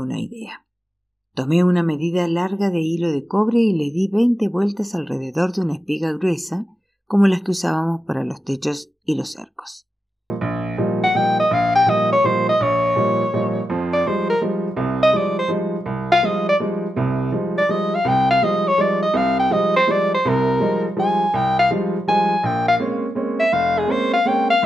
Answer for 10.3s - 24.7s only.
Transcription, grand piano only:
10.41 10.73 A#1 medium
10.78 11.03 A#2 medium
10.78 11.03 F3 medium
10.78 11.03 G3 medium
10.78 11.03 D#4 medium
11.15 11.40 A#2 medium
11.15 11.40 F3 soft
11.15 11.40 G3 soft
11.15 11.40 D#4 medium
11.51 11.82 A#1 medium
11.86 12.12 A#2 medium
11.86 12.12 F3 medium
11.86 12.12 G3 medium
11.86 12.12 D#4 medium
12.24 12.49 A#2 medium
12.24 12.49 F3 medium
12.24 12.49 G3 medium
12.24 12.49 D#4 medium
12.60 12.92 A#1 medium
12.96 13.21 A#2 medium
12.96 13.21 F3 medium
12.96 13.22 G3 medium
12.96 13.22 D#4 medium
13.34 13.58 A#2 medium
13.34 13.58 F3 medium
13.34 13.58 G3 medium
13.34 13.59 D#4 medium
13.70 14.01 F2 medium
13.70 14.01 F3 medium
14.06 14.31 F3 medium
14.06 14.31 G3 medium
14.06 14.31 G#3 soft
14.06 14.32 D#4 medium
14.41 14.67 F3 medium
14.41 14.67 G3 medium
14.41 14.67 G#3 soft
14.41 14.67 D#4 medium
14.77 15.09 C2 medium
14.77 15.09 C3 medium
15.13 15.39 F3 medium
15.13 15.39 G3 medium
15.13 15.39 G#3 medium
15.13 15.39 D#4 medium
15.48 15.75 F3 medium
15.48 15.75 G3 medium
15.48 15.75 G#3 soft
15.48 15.75 D#4 medium
15.86 16.18 C2 medium
16.23 16.48 F3 medium
16.23 16.48 G3 medium
16.23 16.49 G#3 medium
16.23 16.49 D#4 medium
16.60 16.85 F3 medium
16.60 16.85 G3 medium
16.60 16.86 G#3 medium
16.60 16.86 D#4 medium
16.96 17.28 C2 medium
16.96 17.28 C3 medium
17.32 17.58 F3 medium
17.32 17.58 G3 soft
17.32 17.58 G#3 medium
17.32 17.58 D#4 medium
17.69 17.94 F3 medium
17.69 17.94 G3 medium
17.69 17.95 G#3 medium
17.69 17.95 D#4 medium
18.05 18.37 C2 medium
18.05 18.37 C3 medium
18.42 18.67 F3 medium
18.42 18.67 G3 medium
18.42 18.67 G#3 medium
18.42 18.67 D#4 medium
18.78 19.03 F3 medium
18.78 19.04 G3 medium
18.78 19.03 G#3 medium
18.78 19.04 D#4 medium
19.14 19.46 C2 medium
19.14 19.46 C3 medium
19.50 19.76 F3 medium
19.50 19.76 G3 medium
19.50 19.76 G#3 medium
19.50 19.77 D#4 medium
19.87 20.13 F3 medium
19.87 20.13 G3 medium
19.87 20.13 G#3 medium
19.87 20.13 D#4 medium
20.25 20.56 C2 medium
20.25 20.56 C3 medium
20.60 20.86 F3 medium
20.60 20.86 G3 medium
20.60 20.86 G#3 medium
20.60 20.86 D#4 medium
20.97 21.22 F3 medium
20.97 21.22 G3 medium
20.97 21.22 G#3 soft
20.97 21.22 D#4 medium
21.34 21.65 C2 medium
21.71 21.95 F3 medium
21.71 21.96 G3 medium
21.71 21.96 G#3 medium
21.71 21.96 D#4 medium
22.08 22.32 F3 medium
22.08 22.32 G3 medium
22.08 22.32 G#3 medium
22.08 22.32 D#4 medium
22.43 22.75 A#1 medium
22.43 22.75 A#2 medium
22.80 23.05 G#3 medium
22.80 23.05 A#3 medium
22.80 23.05 C4 medium
22.80 23.05 C#4 medium
23.15 23.41 G#3 medium
23.15 23.41 A#3 medium
23.15 23.41 C4 soft
23.15 23.41 C#4 medium
23.53 23.84 F1 medium
23.88 24.13 G#3 medium
23.88 24.13 A#3 medium
23.88 24.14 C4 medium
23.88 24.14 C#4 medium
24.25 24.50 G#3 medium
24.25 24.51 A#3 medium
24.25 24.51 C4 medium
24.25 24.51 C#4 medium

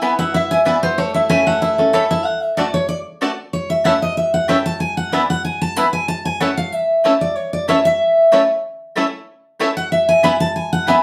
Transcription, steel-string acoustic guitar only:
0.00 0.16 G#5 medium
0.19 0.34 F#5 loud
0.34 0.51 E5 medium
0.51 0.60 G#5 loud
0.66 0.83 D5 medium
0.83 0.98 C5 loud
0.98 1.14 C#5 medium
1.14 1.29 E5 medium
1.29 1.46 G#5 loud
1.47 1.61 F#5 loud
1.62 1.78 E5 medium
1.78 1.93 A4 medium
1.93 2.10 C#5 medium
2.11 2.25 E5 loud
2.25 2.42 F#5 loud
2.42 2.57 E5 medium
2.57 2.73 D5 medium
2.74 2.88 C#5 loud
2.89 2.99 D5 medium
3.53 3.70 C#5 medium
3.70 3.85 E5 loud
3.85 4.01 F#5 medium
4.02 4.17 D#5 loud
4.17 4.33 E5 medium
4.34 4.48 F#5 loud
4.49 4.65 G5 medium
4.66 4.80 A5 loud
4.80 4.97 G#5 loud
4.97 5.12 F#5 loud
5.12 5.29 D5 medium
5.30 5.44 F#5 loud
5.45 5.61 G#5 loud
5.61 5.76 A5 loud
5.76 5.92 B5 loud
5.93 6.08 G#5 medium
6.08 6.25 A5 loud
6.25 6.40 G#5 medium
6.41 6.57 F#5 medium
6.57 6.72 F5 loud
6.72 7.21 E5 medium
7.21 7.36 D5 medium
7.36 7.53 C#5 medium
7.53 7.68 D5 medium
7.69 7.84 E5 medium
7.85 8.60 E5 loud
9.77 9.91 F#5 loud
9.92 10.08 E5 loud
10.09 10.23 G#5 loud
10.24 10.40 B5 loud
10.40 10.55 A5 loud
10.56 10.72 G#5 loud
10.73 10.87 F#5 loud
10.88 11.03 E5 medium

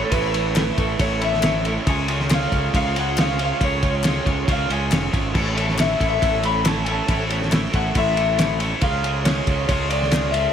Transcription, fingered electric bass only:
0.11 0.70 A1 loud
0.78 0.97 A1 loud
0.99 1.77 A1 medium
1.87 2.45 C#2 loud
2.52 2.71 C#2 loud
2.73 3.51 C#2 loud
3.61 4.19 C#2 loud
4.26 4.45 C#2 loud
4.48 4.67 C#2 medium
4.70 4.89 C#2 medium
4.91 5.11 F1 medium
5.13 5.33 G#1 medium
5.35 5.93 A1 loud
6.01 6.20 A1 loud
6.22 7.00 A1 loud
7.08 7.67 A1 medium
7.74 7.93 A1 medium
7.95 8.73 A1 loud
8.82 9.40 C#2 loud
9.47 9.66 C#2 loud
9.69 10.46 C#2 loud

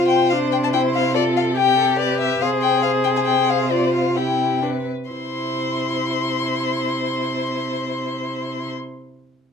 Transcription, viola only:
0.00 0.33 F4 soft
0.32 0.75 D4 soft
0.73 1.17 E4 soft
1.15 1.56 F4 soft
1.57 2.43 G4 soft
2.41 3.71 G#4 soft
3.72 4.17 F4 soft
4.16 4.62 E4 soft
4.62 4.70 D4 soft
5.11 8.69 E4 soft

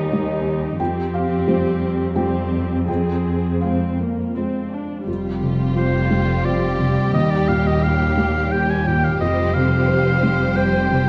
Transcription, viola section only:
0.00 0.80 D#4 soft
0.00 0.76 G4 soft
0.80 2.12 C4 soft
0.80 2.12 G4 medium
2.15 2.86 C4 soft
2.15 2.86 G4 soft
2.88 3.60 C4 soft
2.88 3.61 G#4 soft
3.61 3.96 C4 soft
3.99 4.35 A#3 soft
4.35 4.72 C4 soft
4.72 5.07 D4 soft
5.08 9.17 G3 soft
9.20 11.08 G3 soft

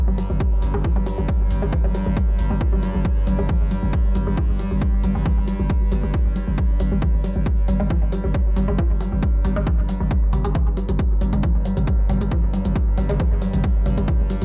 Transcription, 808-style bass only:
0.08 0.18 G1 medium
0.30 0.40 G1 medium
0.62 0.73 G1 loud
0.74 0.84 G1 medium
0.96 1.06 G1 medium
1.18 1.28 G1 medium
1.51 1.62 G1 loud
1.62 1.72 G1 medium
1.84 1.95 G1 medium
2.06 2.17 G1 medium
2.39 2.50 G1 loud
2.51 2.61 G1 medium
2.73 2.83 G1 medium
2.95 3.05 G1 medium
3.27 3.38 G1 loud
3.39 3.49 G1 medium
3.61 3.71 G1 medium
3.83 3.93 G1 medium
4.15 4.26 G1 loud
4.27 4.37 G1 medium
4.49 4.59 G1 medium
4.71 4.81 G1 medium
5.04 5.15 G1 medium
5.15 5.25 G1 medium
5.37 5.47 G1 medium
5.59 5.70 G1 medium
5.92 6.03 G1 loud
6.03 6.14 G1 medium
6.25 6.36 G1 medium
6.47 6.58 G1 medium
6.80 6.91 G1 loud
6.92 7.02 G1 medium
7.14 7.24 G1 medium
7.36 7.46 G1 medium
7.68 7.79 G1 loud
7.80 7.90 G1 medium
8.02 8.12 G1 medium
8.24 8.34 G1 medium
8.56 8.67 G1 medium
8.68 8.78 G1 medium
8.90 9.00 G1 medium
9.12 9.22 G1 medium
9.45 9.56 G1 loud
9.56 9.67 G1 medium
9.78 9.89 G1 medium
10.00 10.11 G1 medium
10.33 10.44 G1 loud
10.45 10.55 G1 medium
10.67 10.77 G1 medium
10.89 10.99 G1 medium
11.21 11.32 G1 loud
11.33 11.43 G1 medium
11.55 11.65 G1 medium
11.77 11.87 G1 medium
12.09 12.20 G1 loud
12.21 12.31 G1 medium
12.43 12.53 G1 medium
12.65 12.75 G1 medium
12.98 13.09 G1 loud
13.09 13.20 G1 medium
13.31 13.42 G1 medium
13.54 13.64 G1 medium
13.86 13.97 G1 loud
13.98 14.08 G1 medium
14.20 14.30 G1 medium

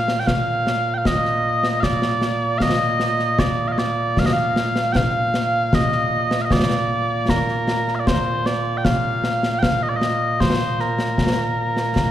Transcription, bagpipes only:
0.00 12.11 A#2 medium
0.00 12.11 A#3 medium
0.00 0.20 F5 loud
0.20 0.27 G5 medium
0.27 0.94 F5 loud
0.94 1.06 F5 medium
0.94 0.98 G5 medium
1.06 1.80 D#5 loud
1.80 2.58 D5 loud
1.80 1.83 F5 loud
2.58 3.39 D#5 loud
2.58 2.62 F5 loud
3.39 3.68 D5 loud
3.68 3.79 D#5 medium
3.68 3.72 F5 medium
3.79 4.19 D5 loud
4.19 4.26 F5 loud
4.26 4.33 D#5 medium
4.33 4.93 F5 loud
4.93 4.97 G5 loud
4.97 5.74 F5 loud
5.74 6.41 D#5 loud
6.41 6.52 D#5 medium
6.41 6.45 F5 medium
6.52 7.30 D5 loud
7.30 7.95 A#4 medium
7.95 8.00 F5 medium
8.00 8.07 D5 medium
8.07 8.46 C5 medium
8.46 8.77 D5 medium
8.78 8.85 G5 medium
8.85 9.59 F5 loud
9.59 9.63 G5 loud
9.63 9.83 F5 loud
9.83 9.89 D#5 loud
9.89 9.97 D5 medium
9.97 10.40 D#5 medium
10.40 10.81 C5 medium
10.81 12.11 A#4 medium

